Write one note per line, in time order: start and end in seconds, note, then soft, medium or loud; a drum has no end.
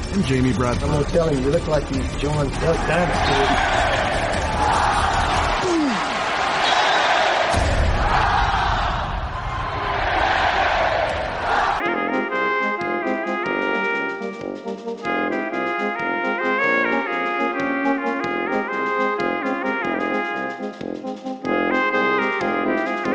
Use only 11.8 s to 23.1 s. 11.81 12.11 F1 medium
11.81 11.93 F4 medium
11.81 11.90 G#4 loud
11.86 11.96 A#4 medium
11.86 kick medium
11.92 12.12 F4 medium
11.92 11.97 G4 medium
11.92 12.10 G#4 loud
12.08 12.20 C4 medium
12.08 12.30 G4 medium
12.08 12.30 A#4 medium
12.12 12.21 G#3 medium
12.12 snare soft
12.30 12.47 C2 medium
12.30 12.76 G#4 medium
12.30 12.76 C5 loud
12.30 snare soft
12.59 12.69 G#3 medium
12.59 12.68 C4 medium
12.59 snare soft
12.78 12.94 F1 medium
12.78 13.04 F4 medium
12.78 13.04 G#4 medium
12.78 kick medium
13.02 13.14 G#3 medium
13.02 13.13 C4 medium
13.02 13.27 E4 medium
13.02 13.25 G4 medium
13.02 snare soft
13.24 13.34 G#3 medium
13.24 13.33 C4 medium
13.24 13.46 F4 medium
13.24 13.45 G#4 medium
13.24 snare soft
13.43 13.71 G1 medium
13.43 14.19 G4 medium
13.43 14.18 A#4 loud
13.43 kick medium
13.60 snare soft
13.72 13.81 G3 medium
13.72 13.80 A#3 medium
13.72 snare soft
13.83 snare soft
13.92 14.07 C#2 medium
13.92 snare soft
14.08 snare soft
14.19 14.29 G3 medium
14.19 14.28 A#3 medium
14.19 snare soft
14.32 snare soft
14.39 14.53 G1 medium
14.39 kick medium
14.54 snare soft
14.64 14.73 G3 medium
14.64 14.72 A#3 medium
14.64 snare soft
14.77 snare soft
14.85 14.93 G3 soft
14.85 14.93 A#3 medium
14.85 snare soft
14.96 snare soft
15.04 15.31 F1 medium
15.04 15.29 F4 medium
15.04 15.29 G#4 loud
15.04 kick medium
15.30 15.41 G#3 soft
15.30 15.40 C4 medium
15.30 15.50 E4 medium
15.30 15.50 G4 medium
15.30 snare soft
15.50 15.66 C2 medium
15.50 15.98 F4 medium
15.50 15.97 G#4 medium
15.50 snare soft
15.65 snare soft
15.78 15.88 G#3 medium
15.78 15.88 C4 soft
15.78 snare soft
15.95 16.42 F4 medium
15.95 16.40 A#4 medium
15.99 16.13 F1 medium
15.99 kick medium
16.23 16.32 G#3 medium
16.23 16.31 C4 medium
16.23 snare soft
16.39 16.63 G#4 medium
16.39 16.60 C5 loud
16.43 16.52 G#3 medium
16.43 16.51 C4 medium
16.43 snare soft
16.59 16.90 A#4 medium
16.59 16.86 C#5 loud
16.63 16.89 A#1 medium
16.63 kick medium
16.85 17.10 G4 medium
16.85 17.08 A#4 loud
16.91 17.00 A#3 medium
16.91 16.99 C#4 medium
16.91 snare soft
17.07 17.25 F2 medium
17.07 17.54 F4 medium
17.07 17.52 G#4 loud
17.11 snare soft
17.24 snare soft
17.38 17.47 A#3 medium
17.38 17.47 C#4 medium
17.38 snare soft
17.53 18.00 C#4 medium
17.53 17.99 G4 medium
17.59 17.72 A#1 medium
17.59 kick medium
17.83 17.92 A#3 medium
17.83 17.91 C#4 medium
17.83 snare soft
17.98 18.22 C#4 medium
17.98 18.21 F4 medium
18.02 18.12 A#3 medium
18.02 18.11 C#4 medium
18.02 snare soft
18.20 18.50 F1 medium
18.20 18.49 F4 medium
18.20 18.49 G#4 medium
18.24 kick medium
18.47 18.58 C4 medium
18.47 18.71 G4 medium
18.47 18.70 A#4 medium
18.51 18.60 G#3 medium
18.51 snare soft
18.68 18.86 C2 medium
18.68 19.17 G#4 loud
18.68 19.16 C5 loud
18.68 snare soft
18.85 snare soft
18.97 19.07 G#3 medium
18.97 19.05 C4 medium
18.97 snare soft
19.17 19.32 F1 medium
19.17 19.43 F4 medium
19.17 19.44 G#4 medium
19.17 kick medium
19.41 19.51 G#3 medium
19.41 19.52 C4 medium
19.41 19.64 C#4 medium
19.41 19.64 F4 medium
19.41 snare soft
19.62 19.73 G#3 medium
19.62 19.70 C4 medium
19.62 19.82 G4 medium
19.62 19.84 A#4 loud
19.62 snare soft
19.81 20.10 F1 medium
19.81 19.92 F4 medium
19.81 19.96 G#4 loud
19.81 kick medium
19.91 20.01 E4 medium
19.91 20.00 G4 medium
19.99 20.59 F4 medium
19.99 20.58 G#4 medium
19.99 snare soft
20.10 20.19 G#3 medium
20.10 20.18 C4 medium
20.10 snare soft
20.24 snare soft
20.31 20.46 C2 medium
20.31 snare soft
20.48 snare soft
20.58 20.68 G#3 medium
20.58 20.67 C4 soft
20.58 snare soft
20.72 snare soft
20.79 20.93 F1 medium
20.79 kick medium
20.94 snare soft
21.03 21.13 G#3 medium
21.03 21.12 C4 medium
21.03 snare soft
21.15 snare soft
21.24 21.33 G#3 soft
21.24 21.32 C4 medium
21.24 snare soft
21.43 21.70 F1 loud
21.43 21.55 G#3 medium
21.43 21.54 C4 soft
21.43 21.73 F4 medium
21.43 21.72 G#4 loud
21.43 kick medium
21.71 21.80 G#3 soft
21.71 21.79 C4 medium
21.71 21.92 G#4 medium
21.71 21.91 C5 loud
21.71 snare soft
21.91 22.19 C2 medium
21.91 22.03 G#3 medium
21.91 22.02 C4 medium
21.91 22.22 G#4 loud
21.91 22.20 C5 loud
21.91 snare soft
22.19 22.28 G#3 medium
22.19 22.27 C4 soft
22.19 22.43 G4 medium
22.19 22.42 A#4 medium
22.19 snare soft
22.31 snare soft
22.39 22.76 F1 medium
22.39 22.49 G#3 medium
22.39 22.50 C4 medium
22.39 22.64 F4 medium
22.39 22.65 G#4 medium
22.39 kick loud
22.63 22.72 G#3 medium
22.63 22.72 C4 medium
22.63 22.89 E4 medium
22.63 22.88 G4 medium
22.76 snare soft
22.84 22.93 G#3 medium
22.84 22.92 C4 medium
22.84 23.08 F4 medium
22.84 23.06 G#4 medium
22.84 snare soft
22.96 snare soft
23.04 23.15 F1 medium
23.04 23.15 G#3 medium
23.04 23.15 C4 medium
23.04 23.14 C4 medium
23.04 23.14 F4 medium
23.04 kick medium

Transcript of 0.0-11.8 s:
And Jamie Bradford. I'm going to tell you, you look like you joined Duck Dynasty.